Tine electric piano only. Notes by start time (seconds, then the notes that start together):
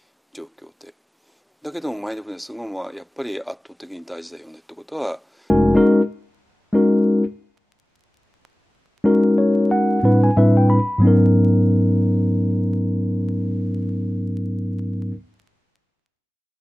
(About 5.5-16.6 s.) Already playing: G#3 C#4 D#4 F#4 A#4 G#5
5.75 G#3 C#4 D#4 F#4 A#4
6.73 G#3 C#4 D#4 F#4 A#4
9.04 G#3 C#4 D#4 F#4 A#4
9.38 C#5
9.71 F#5
10.03 A2 G3 C4 D4 E4 B4
10.24 G#5
10.36 A2 G3 C4 D4 E4 B4 E5
10.57 G5
10.70 B5
10.98 G#2 F#3 B3
11.03 C#4 D#4
11.07 A#4